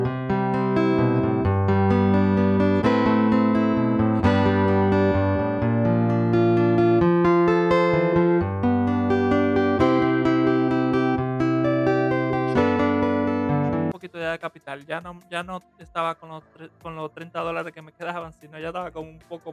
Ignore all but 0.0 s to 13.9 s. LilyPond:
\new Staff \with { instrumentName = "Steel-string acoustic guitar" } { \time 3/4 \key c \major \tempo 4 = 130 << { r4 c'8 e'4. | r4 b8 d'8 b8 d'8 | <a c' e' b'>4 c'8 e'4. | <g b d' b'>4 b8 d'4.~ |
d'4 d'8 f'8 d'8 f'8 | r4 a'8 c''4. | r4 d'8 g'8 d'8 g'8 | <c' e' g' c''>4 e'8 g'8 e'8 g'8 |
r8 e'8 d''8 g'8 c''8 g'8 | <b d' a' b'>8 d'8 b'8 a'4. | } \\ { c8 g4. b,8 a,8 | g,8 g2~ g8 | a,8 a4. b,8 a,8 | g,8 g4. g,8 a,8 |
bes,8 f2~ f8 | f8 f'4. e8 f8 | g,8 b2~ b8 | c8 c'2~ c'8 |
c2. | g,2 d8 e8 | } >> }